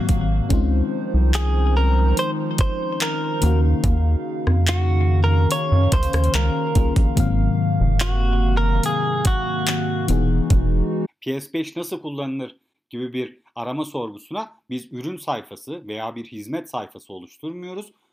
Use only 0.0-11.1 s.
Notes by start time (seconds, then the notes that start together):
Already playing: G#2 C3 D#3 F#3 A#3 C4 F5
0.09 G#1, kick, closed hi-hat
0.49 C#2 D#3 F3 G#3 C4 C#4 D#4 C5, kick, closed hi-hat
0.54 F4
1.14 C2
1.34 G#4, clap, closed hi-hat
1.77 A#4
2.17 C5, closed hi-hat
2.58 C5, kick, closed hi-hat
3.00 A#4, clap, closed hi-hat
3.41 D#2 C#3 D#3 A#3 C#4 F5, closed hi-hat
3.45 F#4
3.84 D#2, kick, closed hi-hat
4.47 F2, cross-stick
4.67 F#4, clap, closed hi-hat
5.09 C#4
5.24 A#4
5.51 C#5, closed hi-hat
5.72 F#2
5.92 C#2 C5, kick, closed hi-hat
6.03 closed hi-hat
6.13 D#2, cross-stick, closed hi-hat
6.24 closed hi-hat
6.34 C#2 A#4, clap, closed hi-hat
6.75 C2 D#3 A#3 C#4 F4 G#4, kick, closed hi-hat
6.96 A#1, kick, closed hi-hat
7.15 G#1 G#2 C3 D#3 F#3 A#3 C4, kick, closed hi-hat
7.20 F5
7.80 F#1
8.00 F#4, clap, closed hi-hat
8.57 A#4
8.83 G#4, closed hi-hat
9.25 F#4, kick, closed hi-hat
9.67 clap, closed hi-hat
10.07 E1 E3 G#3 B3 D#4 F#4, closed hi-hat
10.12 G#4
10.50 E1, kick, closed hi-hat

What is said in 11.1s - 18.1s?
PS5 nasıl kullanılır gibi bir arama sorgusuna biz ürün sayfası veya bir hizmet sayfası oluşturmuyoruz.